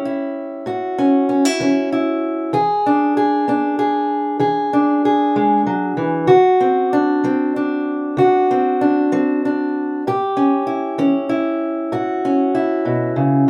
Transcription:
0, 0, Header, 1, 2, 480
1, 0, Start_track
1, 0, Tempo, 626305
1, 1943, Time_signature, 12, 3, 24, 8
1, 10344, End_track
2, 0, Start_track
2, 0, Title_t, "Steel-string acoustic guitar"
2, 0, Program_c, 0, 25
2, 0, Note_on_c, 0, 52, 66
2, 0, Note_on_c, 0, 61, 56
2, 0, Note_on_c, 0, 67, 72
2, 41, Note_on_c, 0, 64, 56
2, 220, Note_off_c, 0, 52, 0
2, 503, Note_off_c, 0, 67, 0
2, 505, Note_on_c, 0, 45, 65
2, 513, Note_on_c, 0, 66, 56
2, 745, Note_off_c, 0, 61, 0
2, 755, Note_on_c, 0, 61, 57
2, 936, Note_off_c, 0, 45, 0
2, 980, Note_off_c, 0, 61, 0
2, 986, Note_off_c, 0, 64, 0
2, 989, Note_on_c, 0, 61, 53
2, 1112, Note_off_c, 0, 61, 0
2, 1112, Note_on_c, 0, 64, 50
2, 1227, Note_on_c, 0, 52, 65
2, 1235, Note_on_c, 0, 61, 59
2, 1466, Note_off_c, 0, 64, 0
2, 1475, Note_on_c, 0, 64, 58
2, 1657, Note_off_c, 0, 52, 0
2, 1921, Note_off_c, 0, 61, 0
2, 1921, Note_off_c, 0, 64, 0
2, 1939, Note_on_c, 0, 52, 75
2, 1941, Note_off_c, 0, 66, 0
2, 1944, Note_on_c, 0, 68, 73
2, 2195, Note_on_c, 0, 62, 60
2, 2374, Note_off_c, 0, 52, 0
2, 2420, Note_off_c, 0, 68, 0
2, 2429, Note_on_c, 0, 68, 67
2, 2666, Note_on_c, 0, 59, 63
2, 2670, Note_off_c, 0, 62, 0
2, 2673, Note_on_c, 0, 62, 58
2, 2894, Note_off_c, 0, 68, 0
2, 2903, Note_on_c, 0, 68, 65
2, 3098, Note_off_c, 0, 59, 0
2, 3364, Note_off_c, 0, 68, 0
2, 3368, Note_on_c, 0, 52, 72
2, 3374, Note_on_c, 0, 68, 61
2, 3618, Note_off_c, 0, 62, 0
2, 3627, Note_on_c, 0, 62, 56
2, 3809, Note_off_c, 0, 52, 0
2, 3860, Note_off_c, 0, 68, 0
2, 3872, Note_on_c, 0, 68, 62
2, 4107, Note_on_c, 0, 56, 63
2, 4339, Note_off_c, 0, 56, 0
2, 4342, Note_on_c, 0, 54, 60
2, 4572, Note_off_c, 0, 54, 0
2, 4575, Note_on_c, 0, 52, 63
2, 4798, Note_off_c, 0, 62, 0
2, 4800, Note_off_c, 0, 68, 0
2, 4807, Note_on_c, 0, 50, 73
2, 4809, Note_on_c, 0, 66, 69
2, 4821, Note_off_c, 0, 52, 0
2, 5062, Note_on_c, 0, 60, 52
2, 5248, Note_off_c, 0, 50, 0
2, 5310, Note_on_c, 0, 62, 64
2, 5544, Note_off_c, 0, 60, 0
2, 5547, Note_on_c, 0, 54, 61
2, 5553, Note_on_c, 0, 60, 58
2, 5788, Note_off_c, 0, 62, 0
2, 5796, Note_on_c, 0, 62, 59
2, 5978, Note_off_c, 0, 54, 0
2, 6256, Note_off_c, 0, 66, 0
2, 6261, Note_on_c, 0, 50, 76
2, 6272, Note_on_c, 0, 66, 64
2, 6508, Note_off_c, 0, 60, 0
2, 6521, Note_on_c, 0, 60, 55
2, 6695, Note_off_c, 0, 50, 0
2, 6744, Note_off_c, 0, 62, 0
2, 6754, Note_on_c, 0, 62, 56
2, 6981, Note_off_c, 0, 60, 0
2, 6990, Note_on_c, 0, 60, 63
2, 6994, Note_on_c, 0, 54, 67
2, 7228, Note_off_c, 0, 62, 0
2, 7244, Note_on_c, 0, 62, 55
2, 7420, Note_off_c, 0, 54, 0
2, 7677, Note_off_c, 0, 60, 0
2, 7684, Note_off_c, 0, 62, 0
2, 7706, Note_off_c, 0, 66, 0
2, 7719, Note_on_c, 0, 45, 76
2, 7723, Note_on_c, 0, 67, 71
2, 7945, Note_on_c, 0, 61, 59
2, 8142, Note_off_c, 0, 45, 0
2, 8175, Note_on_c, 0, 64, 57
2, 8410, Note_off_c, 0, 61, 0
2, 8417, Note_on_c, 0, 52, 65
2, 8421, Note_on_c, 0, 61, 61
2, 8652, Note_off_c, 0, 64, 0
2, 8655, Note_on_c, 0, 64, 59
2, 8850, Note_off_c, 0, 52, 0
2, 9136, Note_on_c, 0, 45, 69
2, 9137, Note_off_c, 0, 67, 0
2, 9140, Note_on_c, 0, 66, 61
2, 9377, Note_off_c, 0, 61, 0
2, 9388, Note_on_c, 0, 61, 57
2, 9568, Note_off_c, 0, 45, 0
2, 9613, Note_off_c, 0, 64, 0
2, 9616, Note_on_c, 0, 64, 57
2, 9851, Note_on_c, 0, 47, 63
2, 10084, Note_off_c, 0, 47, 0
2, 10087, Note_on_c, 0, 49, 60
2, 10327, Note_off_c, 0, 49, 0
2, 10344, Note_off_c, 0, 61, 0
2, 10344, Note_off_c, 0, 64, 0
2, 10344, Note_off_c, 0, 66, 0
2, 10344, End_track
0, 0, End_of_file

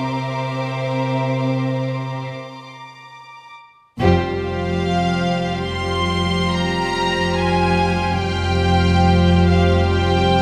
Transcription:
0, 0, Header, 1, 7, 480
1, 0, Start_track
1, 0, Tempo, 845070
1, 2271, Time_signature, 5, 2, 24, 8
1, 5914, End_track
2, 0, Start_track
2, 0, Title_t, "Violin section"
2, 0, Program_c, 0, 48
2, 0, Note_on_c, 0, 82, 37
2, 0, Note_on_c, 0, 84, 36
2, 0, Note_on_c, 0, 86, 44
2, 1528, Note_off_c, 0, 84, 0
2, 2009, Note_off_c, 0, 82, 0
2, 2009, Note_off_c, 0, 86, 0
2, 2274, Note_on_c, 0, 84, 30
2, 2750, Note_on_c, 0, 89, 33
2, 5914, Note_off_c, 0, 84, 0
2, 5914, Note_off_c, 0, 89, 0
2, 5914, End_track
3, 0, Start_track
3, 0, Title_t, "Violin section"
3, 0, Program_c, 1, 48
3, 0, Note_on_c, 1, 76, 29
3, 1287, Note_off_c, 1, 76, 0
3, 2511, Note_on_c, 1, 77, 53
3, 3209, Note_off_c, 1, 77, 0
3, 3229, Note_on_c, 1, 84, 55
3, 3701, Note_off_c, 1, 84, 0
3, 3709, Note_on_c, 1, 82, 61
3, 4179, Note_on_c, 1, 80, 55
3, 4190, Note_off_c, 1, 82, 0
3, 4658, Note_on_c, 1, 79, 62
3, 4665, Note_off_c, 1, 80, 0
3, 5370, Note_off_c, 1, 79, 0
3, 5390, Note_on_c, 1, 77, 47
3, 5626, Note_off_c, 1, 77, 0
3, 5632, Note_on_c, 1, 79, 58
3, 5914, Note_off_c, 1, 79, 0
3, 5914, End_track
4, 0, Start_track
4, 0, Title_t, "Violin section"
4, 0, Program_c, 2, 48
4, 0, Note_on_c, 2, 70, 28
4, 0, Note_on_c, 2, 72, 28
4, 1285, Note_off_c, 2, 72, 0
4, 1286, Note_off_c, 2, 70, 0
4, 2268, Note_on_c, 2, 67, 44
4, 2270, Note_on_c, 2, 72, 47
4, 4647, Note_off_c, 2, 67, 0
4, 4648, Note_off_c, 2, 72, 0
4, 4665, Note_on_c, 2, 67, 40
4, 4666, Note_on_c, 2, 72, 40
4, 5914, Note_off_c, 2, 67, 0
4, 5914, Note_off_c, 2, 72, 0
4, 5914, End_track
5, 0, Start_track
5, 0, Title_t, "Viola section"
5, 0, Program_c, 3, 48
5, 0, Note_on_c, 3, 60, 32
5, 1289, Note_off_c, 3, 60, 0
5, 2268, Note_on_c, 3, 55, 42
5, 2268, Note_on_c, 3, 65, 48
5, 4647, Note_off_c, 3, 55, 0
5, 4647, Note_off_c, 3, 65, 0
5, 4665, Note_on_c, 3, 55, 39
5, 4665, Note_on_c, 3, 65, 40
5, 5914, Note_off_c, 3, 55, 0
5, 5914, Note_off_c, 3, 65, 0
5, 5914, End_track
6, 0, Start_track
6, 0, Title_t, "Cello section"
6, 0, Program_c, 4, 48
6, 0, Note_on_c, 4, 48, 30
6, 1285, Note_off_c, 4, 48, 0
6, 2268, Note_on_c, 4, 41, 50
6, 4647, Note_off_c, 4, 41, 0
6, 4667, Note_on_c, 4, 41, 43
6, 5914, Note_off_c, 4, 41, 0
6, 5914, End_track
7, 0, Start_track
7, 0, Title_t, "Double bass section"
7, 0, Program_c, 5, 48
7, 0, Note_on_c, 5, 36, 27
7, 330, Note_off_c, 5, 36, 0
7, 2275, Note_on_c, 5, 29, 55
7, 4650, Note_off_c, 5, 29, 0
7, 4673, Note_on_c, 5, 29, 47
7, 5914, Note_off_c, 5, 29, 0
7, 5914, End_track
0, 0, End_of_file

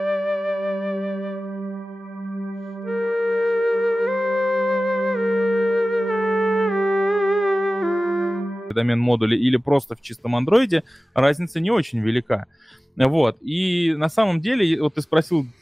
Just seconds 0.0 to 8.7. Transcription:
0, 0, Header, 1, 3, 480
1, 0, Start_track
1, 0, Key_signature, -2, "minor"
1, 0, Tempo, 500000
1, 8356, End_track
2, 0, Start_track
2, 0, Title_t, "Duduk"
2, 0, Program_c, 0, 69
2, 0, Note_on_c, 0, 74, 75
2, 1520, Note_off_c, 0, 74, 0
2, 2735, Note_on_c, 0, 70, 89
2, 3910, Note_on_c, 0, 72, 98
2, 3924, Note_off_c, 0, 70, 0
2, 4956, Note_on_c, 0, 70, 84
2, 4970, Note_off_c, 0, 72, 0
2, 5851, Note_on_c, 0, 69, 88
2, 5866, Note_off_c, 0, 70, 0
2, 6444, Note_on_c, 0, 67, 95
2, 6458, Note_off_c, 0, 69, 0
2, 7511, Note_on_c, 0, 65, 77
2, 7526, Note_off_c, 0, 67, 0
2, 8101, Note_off_c, 0, 65, 0
2, 8356, End_track
3, 0, Start_track
3, 0, Title_t, "Ambient pad"
3, 0, Program_c, 1, 92
3, 70, Note_on_c, 1, 55, 48
3, 8356, Note_off_c, 1, 55, 0
3, 8356, End_track
0, 0, End_of_file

